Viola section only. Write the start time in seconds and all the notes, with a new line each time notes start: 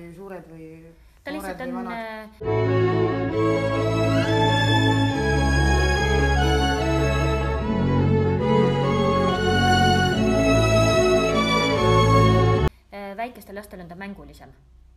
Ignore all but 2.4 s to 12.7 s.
2.45 E4 A4
2.67 C#4 C#5
2.88 E4 A4
3.10 C#4 C#5
3.32 E4 A4
3.54 C#4 C#5
3.78 E4 A4
4.02 C#4 C#5
4.26 E4 A4
4.48 C#4 C#5
4.69 E4 A4
4.92 C#4 C#5
5.13 E4 A4
5.35 C#4 C#5
5.55 E4 A4
5.77 C#4 C#5
5.98 E4 A4
6.19 C#4 C#5
6.40 E4 A4
6.60 C#4 C#5
6.79 E4 A4
7.00 C#4 C#5
7.20 E4 A4
7.41 C#4 C#5
7.62 A3 A4
7.82 C#4 F#4
8.03 A3 A4
8.22 C#4 F#4
8.43 A3 A4
8.64 C#4 F#4
8.87 A3 A4
9.10 C#4 F#4
9.33 A3 A4
9.54 C#4 F#4
9.75 A3 A4
9.95 C#4 F#4
10.14 A3 F#4
10.34 C#4 A4
10.55 A3 F#4
10.75 C#4 A4
10.95 A3 F#4
11.15 C#4 A4
11.37 A3 F#4
11.56 C#4 A4
11.76 A3 F#4
11.98 C#4 A4
12.18 A3 F#4
12.38 C#4 A4
12.58 A3 F#4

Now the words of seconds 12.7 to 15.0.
väikestel lastel on ta mängulisem